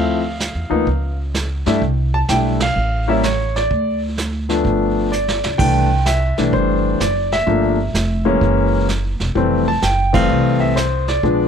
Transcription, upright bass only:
Already playing: D2
0.55 E2
0.71 D2
0.87 C#2
1.67 G2
1.82 C2
2.29 B1
2.76 A1
3.70 D2
4.65 G1
5.44 C#2
5.59 C2
6.38 B1
6.53 G1
7.00 F#1
7.47 G1
7.94 F1
8.41 F#1
9.20 E1
9.35 F1
9.83 F#1
10.29 C2
11.23 A#1

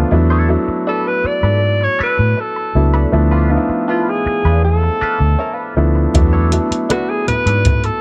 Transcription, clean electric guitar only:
0.11 muted clean electric guitar stroke
0.30 D4 A4 C#5
0.49 muted clean electric guitar stroke
0.68 muted clean electric guitar stroke
0.87 D4 A4 B4
1.25 muted clean electric guitar stroke
1.43 D4 A4 B4
1.81 muted clean electric guitar stroke
1.99 D4 A4 B4
2.19 muted clean electric guitar stroke
2.37 muted clean electric guitar stroke
2.56 muted clean electric guitar stroke
2.94 D4 A4 B4
3.13 muted clean electric guitar stroke
3.31 D4 F4 B4
3.51 muted clean electric guitar stroke
3.70 muted clean electric guitar stroke
3.88 D4 F4 B4
4.26 muted clean electric guitar stroke
4.45 D4 F4 B4
4.83 muted clean electric guitar stroke
5.01 D4 F4 B4
5.20 muted clean electric guitar stroke
5.39 C#4 E4 A#4
5.53 D4 F4 B4
5.76 muted clean electric guitar stroke
5.95 muted clean electric guitar stroke
6.14 muted clean electric guitar stroke
6.33 D4 A4 C#5
6.52 muted clean electric guitar stroke
6.71 muted clean electric guitar stroke
6.89 D4 A4 B4
7.27 muted clean electric guitar stroke
7.46 D4 A4 B4
7.84 muted clean electric guitar stroke

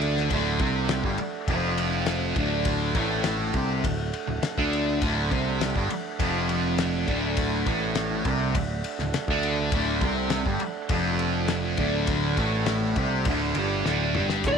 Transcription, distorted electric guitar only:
Already playing: D3 D4
0.31 D2 D3
0.61 C3 C4
1.05 G2 G3
1.19 muted distorted electric guitar stroke
1.49 F2 F3
2.37 D2 D3
2.95 A2 A3
3.56 C3 C4
3.85 D2
4.27 D2
4.43 muted distorted electric guitar stroke
4.58 D3 D4
5.03 D2 D3
5.31 C3 C4
5.77 G2 G3
5.91 muted distorted electric guitar stroke
6.20 F2 F3
7.08 D2 D3
7.67 A2 A3
8.27 C3 C4
8.56 D2
9.01 D2
9.16 muted distorted electric guitar stroke
9.30 D3 D4
9.74 D2 D3
10.04 C3 C4
10.48 G2 G3
10.62 muted distorted electric guitar stroke
10.90 F2 F3
11.78 D2 D3
12.38 A2 A3
12.97 C3 C4
13.28 D2 D3
13.57 G2 G3
13.86 D2 D3
14.16 G2 G3
14.45 D2 A2 D3

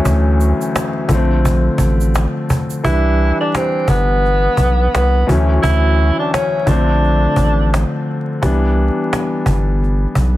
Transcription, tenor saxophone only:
2.84 E4
3.40 D4
3.56 C4
3.89 B3
4.95 B3
5.63 E4
6.19 D4
6.33 C#4
6.68 D4

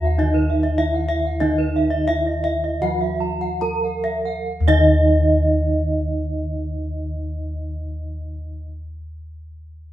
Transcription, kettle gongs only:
Already playing: D#2 D#4
0.78 E4
1.41 D#4
2.08 E4
2.81 D#3
3.61 E4
4.61 D#2

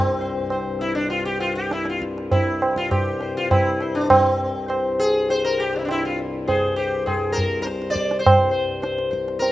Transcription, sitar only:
Already playing: C4
0.21 C5
0.52 C5
0.81 E4
0.95 D4
1.10 F4
1.25 G4
1.40 F4
1.55 G4
1.72 E4
1.89 F4
2.31 E4
2.77 F4
2.91 G4
3.22 C5
3.37 F4
3.51 E4
3.82 C5
3.95 D4
4.10 C4
4.68 C5
5.00 G#4
5.30 C5
5.45 A#4
5.60 G4
5.76 D4 E4
5.85 D4
5.91 E4
6.05 F4
6.48 G#4 C5
6.76 G4 C5
7.06 G#4
7.32 A#4 C5
7.62 C5
7.90 C5 D5
8.19 C5
8.51 C5
8.82 C5
9.11 C5
9.39 A#4

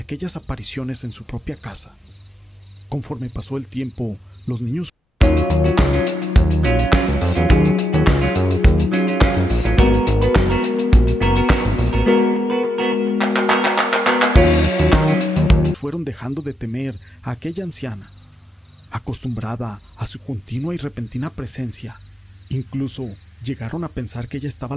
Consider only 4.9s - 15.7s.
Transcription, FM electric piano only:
5.21 F#3 D#4 F4 C#5
7.49 F#3 D#4 F4 G#4
9.78 G#3 A#3 F#4 A#4
9.85 B3
12.06 G#3 B3 F#4 A#4
14.35 F3 D#4 F4 C#5
14.41 F#3

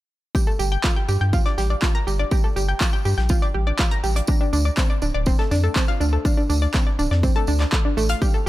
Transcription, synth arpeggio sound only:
0.35 G4
0.47 A4
0.59 G4
0.72 G5
0.84 F4
0.96 G5
1.09 G4
1.21 G5
1.33 F4
1.46 D5
1.58 G4
1.70 D5
1.82 F4
1.95 A#5
2.07 G4
2.19 D5
2.32 G4
2.44 A4
2.56 G4
2.69 G5
2.81 F4
2.93 G5
3.05 G4
3.18 G5
3.30 F4
3.42 D5
3.54 G4
3.67 D5
3.79 F4
3.91 A#5
4.04 G4
4.16 D5
4.28 D4
4.41 D4
4.53 D4
4.65 D5
4.77 C4
4.90 D5
5.02 D4
5.14 D5
5.27 C4
5.39 A4
5.51 D4
5.64 A4
5.76 C4
5.88 F5
6.00 D4
6.13 A4
6.25 D4
6.37 D4
6.50 D4
6.62 D5
6.74 C4
6.87 D5
6.99 D4
7.11 D5
7.23 C4
7.36 A4
7.48 D4
7.60 D5
7.72 A4
7.85 D4
7.97 A3
8.10 F5
8.22 G4
8.34 A4

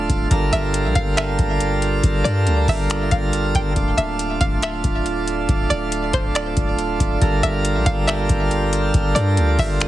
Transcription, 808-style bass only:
0.10 D1
0.31 G1
0.53 G1
0.85 A#1
0.95 G1
1.39 G1
2.04 G1
2.25 G2
2.47 D2
2.68 G1
3.12 G1
3.55 G1
3.76 D1
3.98 D1
4.41 D1
4.84 D1
5.49 D1
5.71 D1
6.13 D1
6.57 D1
7.00 D1
7.22 G1
7.43 G1
7.76 A#1
7.86 G1
8.30 G1
8.94 G1
9.16 G2
9.37 D2
9.59 G1

